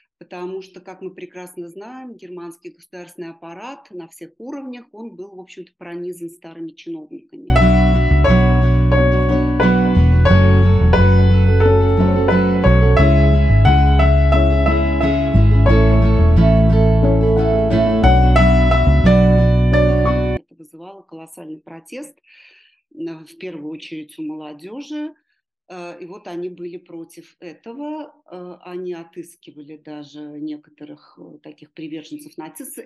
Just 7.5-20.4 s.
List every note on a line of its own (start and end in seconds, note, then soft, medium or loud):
7.50 8.07 B1 medium
7.50 8.35 B3 medium
7.50 7.60 D4 medium
7.50 8.35 D4 medium
7.50 7.60 F#4 medium
7.50 8.35 F#4 medium
7.50 7.61 C#5 medium
7.50 8.35 C#5 medium
7.56 8.28 E5 loud
7.60 7.94 B2 medium
7.60 7.94 F#3 medium
7.60 7.92 B3 medium
7.60 7.93 D4 medium
7.60 7.94 F#4 medium
7.60 7.95 C#5 medium
7.93 8.27 B3 medium
7.93 8.28 D4 medium
7.93 8.28 F#4 medium
7.93 8.29 C#5 medium
8.11 8.26 C#2 medium
8.24 9.92 B1 loud
8.24 8.62 B2 medium
8.24 8.90 C#5 loud
8.29 8.62 F#3 medium
8.29 8.60 B3 medium
8.29 8.61 D4 medium
8.29 8.63 F#4 medium
8.29 8.63 C#5 medium
8.62 9.12 B3 medium
8.62 9.12 D4 medium
8.62 9.12 F#4 medium
8.62 9.11 C#5 medium
8.92 9.16 B3 medium
8.92 9.63 C#5 medium
8.96 9.16 D4 medium
8.96 9.17 F#4 medium
8.96 9.17 C#5 medium
9.12 9.28 B3 soft
9.12 9.29 D4 medium
9.12 9.29 F#4 medium
9.12 9.29 C#5 medium
9.29 9.91 B3 medium
9.29 9.62 B3 medium
9.29 9.92 D4 medium
9.29 9.62 D4 medium
9.29 9.92 F#4 medium
9.29 9.62 F#4 medium
9.29 9.92 C#5 medium
9.29 9.63 C#5 medium
9.60 9.96 B2 medium
9.60 9.96 F#3 medium
9.60 9.94 B3 medium
9.60 9.95 D4 medium
9.60 10.30 B4 medium
9.64 9.96 F#4 medium
9.64 9.97 C#5 medium
9.95 10.27 E1 medium
9.95 10.12 B3 medium
9.95 10.13 D4 medium
9.95 10.12 F#4 medium
9.95 10.10 C#5 medium
10.12 10.28 B3 soft
10.12 10.29 D4 soft
10.12 10.29 F#4 medium
10.12 10.29 C#5 medium
10.25 10.61 F#3 medium
10.25 10.97 C#5 loud
10.30 10.77 F#1 loud
10.30 11.13 A3 medium
10.30 10.63 C#4 medium
10.30 11.13 C#4 medium
10.30 10.63 F#4 medium
10.30 11.14 F#4 medium
10.30 10.64 A4 medium
10.30 11.14 C#5 medium
10.62 10.95 F#3 medium
10.62 10.96 C#4 medium
10.62 10.96 F#4 medium
10.62 10.97 A4 medium
10.81 10.96 E1 medium
10.93 11.28 F#3 medium
10.93 11.29 C#4 medium
10.93 11.65 B4 loud
10.98 12.62 F#1 loud
10.98 11.30 F#4 medium
10.98 11.31 A4 medium
11.29 11.47 F#3 medium
11.29 11.47 C#4 medium
11.29 11.46 F#4 medium
11.29 11.45 A4 medium
11.46 11.82 C#4 soft
11.46 11.81 F#4 soft
11.46 11.79 A4 medium
11.60 11.85 A3 medium
11.60 12.32 A4 medium
11.65 11.85 C#4 medium
11.65 11.86 F#4 medium
11.65 11.86 C#5 medium
11.80 11.97 C#4 soft
11.80 11.98 F#4 soft
11.80 11.98 A4 medium
11.97 12.14 F#3 medium
11.97 12.61 A3 medium
11.97 12.15 C#4 medium
11.97 12.61 C#4 medium
11.97 12.14 F#4 medium
11.97 12.62 F#4 medium
11.97 12.13 A4 medium
11.97 12.06 C5 medium
12.07 12.65 C#5 medium
12.14 12.29 C#4 soft
12.14 12.31 F#4 soft
12.14 12.31 A4 medium
12.28 12.63 F#3 medium
12.28 12.64 C#4 medium
12.28 12.65 F#4 medium
12.28 12.61 B4 medium
12.32 12.66 A4 medium
12.64 12.96 B1 medium
12.64 12.81 F#3 medium
12.64 12.82 C#4 medium
12.64 12.81 F#4 medium
12.64 12.79 A4 medium
12.64 12.99 C#5 medium
12.80 12.99 C#4 soft
12.80 12.99 F#4 medium
12.80 12.98 A4 medium
12.97 13.45 C#2 loud
12.97 13.32 C#3 medium
12.97 13.82 G#3 medium
12.97 13.31 G#3 medium
12.97 13.83 C#4 medium
12.97 13.32 C#4 medium
12.97 13.33 E4 medium
12.97 13.83 E4 medium
12.97 13.67 E5 loud
13.01 13.34 G#4 medium
13.01 13.84 C#5 medium
13.32 13.66 G#3 medium
13.32 13.67 C#4 medium
13.32 13.67 E4 medium
13.36 13.68 G#4 medium
13.49 13.65 G#1 medium
13.65 15.30 C#2 loud
13.65 14.00 C#3 medium
13.65 13.99 G#3 medium
13.65 14.00 C#4 medium
13.65 14.01 E4 medium
13.65 14.01 G#4 medium
13.65 14.00 F#5 loud
13.99 14.51 G#3 medium
13.99 14.51 C#4 medium
13.99 14.51 E4 medium
13.99 14.30 E5 medium
14.04 14.49 G#4 medium
14.32 14.54 G#3 medium
14.32 14.54 C#4 medium
14.32 14.55 E4 medium
14.32 14.55 C#5 medium
14.32 14.64 E5 medium
14.50 14.67 C#4 soft
14.50 14.68 E4 medium
14.50 14.67 G#4 medium
14.66 15.29 G#3 medium
14.66 15.01 G#3 medium
14.66 15.30 C#4 medium
14.66 15.02 C#4 medium
14.66 15.30 E4 medium
14.66 15.02 E4 medium
14.66 15.30 C#5 medium
14.66 14.99 E5 medium
14.71 15.03 G#4 medium
15.00 15.35 C#3 medium
15.00 15.33 G#3 medium
15.00 15.35 C#4 medium
15.00 15.35 E4 loud
15.00 15.36 G#4 medium
15.00 15.64 E5 medium
15.34 15.65 G#1 medium
15.34 15.51 G#3 medium
15.34 15.52 C#4 medium
15.34 15.52 E4 medium
15.34 15.50 G#4 medium
15.51 15.69 C#4 medium
15.51 15.69 E4 medium
15.51 15.68 G#4 medium
15.66 16.15 A1 loud
15.66 16.02 A2 medium
15.66 16.51 A3 medium
15.66 16.01 A3 medium
15.66 16.52 C#4 medium
15.66 16.52 E4 medium
15.66 16.30 C#5 medium
15.66 16.52 C#5 medium
15.70 16.02 C#4 medium
15.70 16.03 E4 medium
15.70 16.03 A4 medium
16.02 16.35 A3 medium
16.02 16.36 C#4 medium
16.02 16.36 E4 medium
16.02 16.37 A4 medium
16.19 16.34 E1 medium
16.36 18.00 A1 loud
16.36 16.69 A2 medium
16.36 16.68 A3 medium
16.36 16.69 C#4 medium
16.36 16.70 E4 medium
16.36 16.71 A4 loud
16.69 17.20 A3 medium
16.69 17.20 C#4 medium
16.69 17.21 E4 medium
16.69 17.19 A4 medium
17.02 17.23 A3 medium
17.02 17.23 C#4 medium
17.02 17.24 E4 medium
17.02 17.24 C#5 loud
17.21 17.37 C#4 medium
17.21 17.38 E4 medium
17.21 17.37 A4 medium
17.36 17.70 A3 medium
17.36 17.70 C#4 medium
17.36 17.71 E4 medium
17.36 17.53 A4 medium
17.36 17.52 F#5 medium
17.40 17.72 A4 medium
17.53 17.69 G#4 medium
17.53 17.69 E5 medium
17.70 18.04 A2 medium
17.70 18.03 A3 medium
17.70 18.04 C#4 loud
17.70 17.86 E4 medium
17.70 18.05 E4 loud
17.70 18.05 A4 loud
17.70 17.86 C#5 medium
17.87 18.19 C#4 medium
17.87 18.19 A4 medium
18.01 18.84 B1 medium
18.01 19.10 B3 medium
18.01 18.20 B3 medium
18.01 19.10 D4 medium
18.01 19.11 F#4 medium
18.01 19.11 C#5 medium
18.01 18.38 F#5 loud
18.05 18.21 D4 medium
18.05 18.21 F#4 medium
18.05 18.20 C#5 medium
18.21 18.37 B3 soft
18.21 18.38 D4 soft
18.21 18.38 F#4 medium
18.21 18.37 C#5 medium
18.36 18.71 B2 medium
18.36 18.71 F#3 medium
18.36 18.70 B3 medium
18.36 18.71 D4 medium
18.36 18.72 F#4 medium
18.36 18.70 E5 loud
18.40 18.72 C#5 medium
18.71 19.04 B3 medium
18.71 19.05 D4 medium
18.71 19.06 F#4 medium
18.71 19.06 C#5 medium
18.71 19.06 E5 loud
18.87 19.03 C#2 medium
19.04 20.37 B1 loud
19.04 19.38 B2 medium
19.04 19.38 F#3 medium
19.04 19.37 B3 loud
19.04 19.38 D4 medium
19.04 19.39 F#4 medium
19.04 19.72 D5 loud
19.38 19.88 B3 medium
19.38 19.89 D4 medium
19.38 19.89 F#4 medium
19.71 19.92 B3 medium
19.71 19.93 D4 medium
19.71 19.93 F#4 medium
19.71 19.93 C#5 medium
19.71 20.37 D5 loud
19.89 20.04 B3 soft
19.89 20.06 D4 soft
19.89 20.06 F#4 soft
19.89 20.05 C#5 soft
20.04 20.37 B3 medium
20.04 20.37 D4 medium
20.04 20.37 F#4 medium
20.04 20.37 C#6 medium
20.08 20.37 F#4 medium